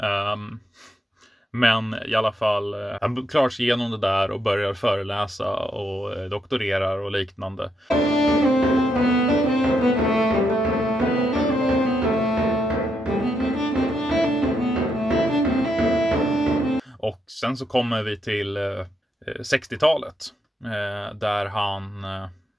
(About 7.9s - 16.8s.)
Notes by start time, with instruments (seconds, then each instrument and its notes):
Already playing: harmonium A2
7.91 viola da gamba D4, lute D4, recorder D5, frame drum
8.24 lute D4, frame drum
8.42 lute C4, viola da gamba C4, recorder C5
8.62 frame drum
8.76 lute C4, frame drum
8.94 harmonium A2, viola da gamba B3, lute B3, recorder B4, frame drum
9.13 frame drum
9.28 lute D4, viola da gamba D4, frame drum
9.46 lute C4, viola da gamba C4, recorder C5
9.64 frame drum
9.81 lute B3, viola da gamba B3, recorder B4
9.97 lute A3, viola da gamba A3, recorder A4, frame drum
10.14 lute A3, recorder A4, frame drum
10.30 lute G3, viola da gamba G3, recorder G4, frame drum
10.49 viola da gamba A3, lute A3, recorder A4
10.65 frame drum
11.00 viola da gamba B3, lute B3, recorder B4, frame drum
11.18 lute C4, frame drum
11.33 viola da gamba D4, lute D4, recorder D5, frame drum
11.45 viola da gamba C4 D4
11.50 lute C4, recorder C5
11.61 lute D4
11.68 lute C4, frame drum
11.86 viola da gamba B3
12.02 viola da gamba A3, lute A3, recorder A4, frame drum
12.21 frame drum
12.37 frame drum
12.54 frame drum
12.70 frame drum
13.05 harmonium A2, viola da gamba G3, frame drum
13.22 viola da gamba B3, frame drum
13.39 viola da gamba C4, frame drum
13.57 viola da gamba D4
13.74 viola da gamba C4, frame drum
13.92 viola da gamba D4
14.09 viola da gamba E4, frame drum
14.24 viola da gamba D4, frame drum
14.42 viola da gamba C4, frame drum
14.58 viola da gamba B3
14.76 frame drum
14.93 viola da gamba A3
15.10 viola da gamba E4, frame drum
15.28 viola da gamba D4, frame drum
15.45 viola da gamba C4, frame drum
15.65 viola da gamba E4
15.78 frame drum
16.11 viola da gamba D4, frame drum
16.29 frame drum
16.46 frame drum
16.63 viola da gamba C4